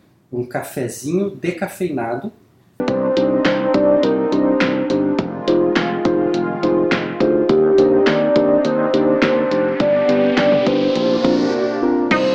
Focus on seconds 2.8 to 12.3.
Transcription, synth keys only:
3.17 D4 D#4 G4 C5
3.74 D4 D#4 G4 C5
4.32 D4 D#4 G4 C5
4.90 D4 D#4 G4 C5
5.47 D#4 F4 G#4 C5
6.05 D#4 F4 G#4 C5
6.63 D#4 F4 G#4 C5
7.21 D#4 F4 G#4 C5
7.78 D4 D#4 G4 C5
8.36 D4 D#4 G4 C5
8.94 D4 D#4 G4 C5
9.51 D4 D#4 G4 C5
10.09 B3 D4 G4 B4
10.67 B3 D4 G4 B4
11.25 C4 D4 F4 A#4
11.82 C4 D4 F4 A#4

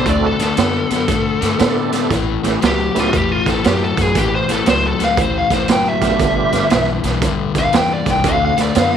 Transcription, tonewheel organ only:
Already playing: A4
0.05 A3 C4 D4 E4 F#4
1.58 A3 C4 D4 E4 A4
2.43 A3 B3 C#4 E4 G4
2.94 A3 B3 C#4 E4 G4
6.00 A3 B3 D4 F4 G4
8.24 A3 C4 D4 E4 F#4

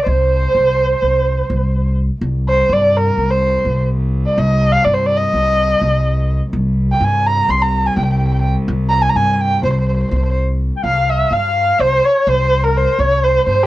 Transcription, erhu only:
0.07 C5
2.49 C5
2.73 D5
2.97 A#4
3.30 C5
4.26 D5
4.39 D#5
4.72 F5
4.85 D5
4.94 C5
5.06 D5
5.17 D#5
6.91 G5
7.04 G#5
7.26 A#5
7.50 C6
7.62 A#5
7.86 G#5
7.97 G5
8.04 G5
8.12 G5
8.18 G5
8.27 G5
8.33 G5
8.40 G5
8.90 A#5
9.02 G#5
9.09 A#5
9.16 G#5
9.33 G#5
9.41 G5
9.64 C5
9.72 C5
9.80 C5
9.88 C5
9.95 C5
10.02 C5
10.10 C5
10.17 C5
10.24 C5
10.31 C5
10.85 F5
11.10 E5
11.33 F5
11.81 C5
12.06 C#5
12.29 C5
12.64 A#4
12.77 C5
13.00 C#5
13.24 C5
13.46 C5

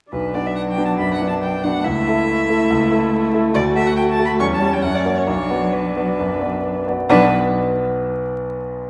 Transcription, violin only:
0.12 B4
0.34 D5
0.46 E5
0.56 F#5
0.71 G5
0.86 A5
0.99 B5
1.14 F#5
1.28 A5
1.42 G5
1.63 F#5
1.84 E5
3.54 D5
3.76 E5
3.87 F#5
3.97 G5
4.12 A5
4.26 B5
4.40 C#6
4.55 A5
4.73 G5
4.82 F#5
4.95 D5
5.17 C#5
5.27 C#5
5.73 B4
7.09 B4

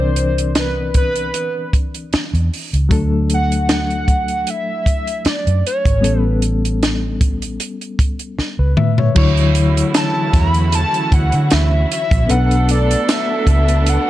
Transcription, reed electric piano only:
Already playing: E3 C4 D4 A#4 D5
2.89 F#3 A3 D4 A4
6.01 G3 B3 C#4 A4
8.59 B4
8.77 E5
8.99 C#5
9.15 D3 F#3 E4 C#5
12.26 B3 C#4 A4 B4
12.34 D4

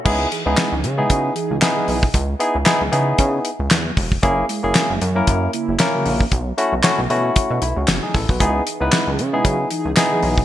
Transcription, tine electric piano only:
0.05 B3 D#4 E4 G#4
0.46 B3 D#4 E4 G#4
0.98 B3 D#4 E4 G#4
1.61 B3 D#4 E4 G#4
2.40 B3 D#4 E4 G#4
2.65 B3 D#4 E4 G#4
2.91 B3 D#4 E4 G#4
4.23 A#3 C#4 E4 G#4
4.63 A#3 C#4 E4 G#4
5.15 A#3 C#4 E4 A#4
5.79 A#3 C#4 E4 A#4
6.58 A3 C#4 E4 F#4
6.84 A3 C#4 E4 F#4
7.10 A3 C#4 E4 F#4
7.62 B3 E4
7.77 C#4 F#4
8.03 D#4 G#4
8.14 E4 A4
8.29 F#4 B4
8.40 B3 D#4 E4 G#4
8.80 B3 D#4 E4 B4
9.33 B3 D#4 E4 G#4
9.96 B3 D#4 E4 G#4

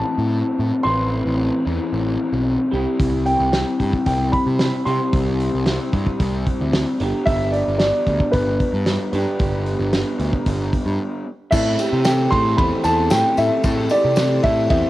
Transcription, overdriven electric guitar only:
Already playing: A2 E3 A3 C4 E4
0.85 A2 E3 A3 C4 E4
1.65 A2 E3 A3 C4 E4
2.72 C3 G3 C4 E4
3.51 C3 G3 C4 E4
4.86 C3 G3 C4 E4
5.65 C3 G3 C4 E4
6.99 G2 D3 G3 B3 D4
7.80 G2 D3 G3 B3 D4
9.13 G2 D3 G3 B3 D4
9.93 G2 D3 G3 B3 D4
11.52 A2 E3 A3 C4 E4
11.78 A3 C4 E4
12.04 E3 A3 C4 E4
12.31 A3 C4 E4
12.83 A3 C4 E4
13.10 A2 E3 A3 C4 E4
13.63 A2 E3 A3 C4 E4
13.91 A3 C4 E4
14.18 E3 A3 C4 E4
14.44 A3 C4 E4

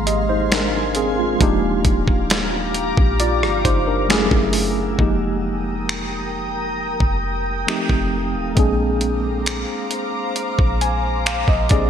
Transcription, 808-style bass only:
Already playing: G#1
1.41 D#1
1.85 D#1
2.98 A#1
3.42 G1
3.65 F#1
4.32 F#1
4.99 F1
7.01 F1
7.90 F1
8.35 D#1
8.57 A#1
10.59 A#1
11.48 A#1
11.71 A#1

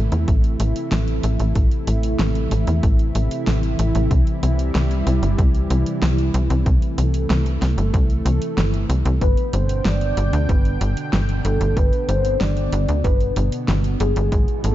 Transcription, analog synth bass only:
Already playing: A1
0.12 E2
0.28 A1
0.60 A1
0.92 A1
1.24 A1
1.40 A1
1.56 A1
1.88 A1
2.20 A1
2.52 A1
2.67 E2
2.83 A1
3.15 A1
3.47 A1
3.79 A1
3.95 A1
4.11 C2
4.43 C2
4.75 C2
5.07 C2
5.23 G1
5.38 C2
5.70 C2
6.02 C2
6.34 C2
6.50 C2
6.66 C2
6.98 C2
7.30 C2
7.62 C2
7.78 G1
7.94 C2
8.25 C2
8.58 G1
8.89 C2
9.05 C2
9.21 G1
9.53 G1
9.85 G1
10.17 G1
10.33 D2
10.49 G1
10.81 G1
11.13 G1
11.45 G1
11.61 G1
11.77 G1
12.09 G1
12.41 G1
12.73 G1
12.89 D2
13.04 G1
13.37 G1
13.68 G1
14.00 G1
14.17 G1
14.32 G#1
14.64 G#1

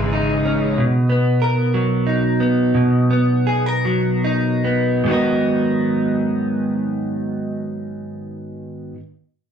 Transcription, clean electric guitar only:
Already playing: C#3 G#3 C#4 D#4 G#4
0.13 D#4
0.45 C#4
0.78 B2
1.10 B3
1.42 A#4
1.74 F#3
2.07 D#4
2.40 B3
2.75 B2
3.11 B3
3.47 G#4
3.66 A#4
3.85 F#3
4.24 D#4
4.64 B3
5.04 G#2 D#3 F#3
5.10 B3 D#4 A#4

